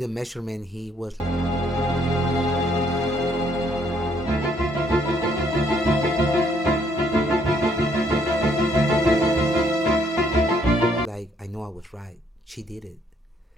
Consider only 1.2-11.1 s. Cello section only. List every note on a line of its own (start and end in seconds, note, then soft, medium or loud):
1.20 4.23 F2 soft
4.27 4.33 D2 medium
4.43 4.49 D2 soft
4.59 4.65 D2 soft
4.75 4.81 D2 medium
4.91 4.97 D2 soft
5.07 5.13 D2 medium
5.23 5.29 D2 soft
5.39 5.45 D2 soft
5.55 5.61 D2 medium
5.70 5.76 D2 soft
5.85 5.92 D2 medium
6.02 6.09 D2 soft
6.18 6.24 D2 soft
6.33 6.40 D2 medium
6.66 6.72 D2 medium
6.98 7.04 D2 medium
7.13 7.20 D2 medium
7.30 7.36 D2 soft
7.46 7.52 D2 medium
7.62 7.68 D2 soft
7.78 7.84 D2 soft
7.94 8.00 D2 medium
8.10 8.17 D2 soft
8.27 8.33 D2 medium
8.42 8.48 D2 soft
8.58 8.65 D2 soft
8.75 8.81 D2 medium
8.90 8.97 D2 soft
9.07 9.13 D2 medium
9.23 9.29 D2 soft
9.38 9.44 D2 soft
9.55 9.61 D2 medium
9.86 9.92 D2 medium
10.18 10.24 D2 soft
10.34 10.40 D2 medium
10.50 10.56 D2 soft
10.66 10.72 A#2 medium
10.82 10.88 A#2 soft
10.98 11.04 A#2 soft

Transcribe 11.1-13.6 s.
like, I know I was right. She did it.